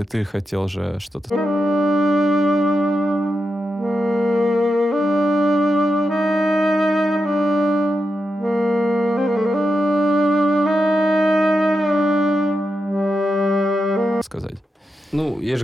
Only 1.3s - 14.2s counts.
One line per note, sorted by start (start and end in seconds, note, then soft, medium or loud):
1.30 4.77 G3 soft
1.36 1.46 D#4 medium
1.44 3.46 D4 medium
3.74 4.94 A#3 medium
4.92 14.22 G3 soft
4.92 6.09 D4 medium
6.09 7.16 D#4 medium
7.16 7.26 D#4 medium
7.25 8.12 D4 medium
8.39 9.19 A#3 medium
9.18 9.29 C4 medium
9.28 9.37 A#3 medium
9.36 9.47 A3 medium
9.45 9.55 A#3 medium
9.54 10.67 D4 medium
10.66 11.77 D#4 medium
11.75 12.59 D4 medium
12.86 13.98 G3 medium
13.97 14.22 A#3 medium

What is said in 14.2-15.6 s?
сказать. Ну, я же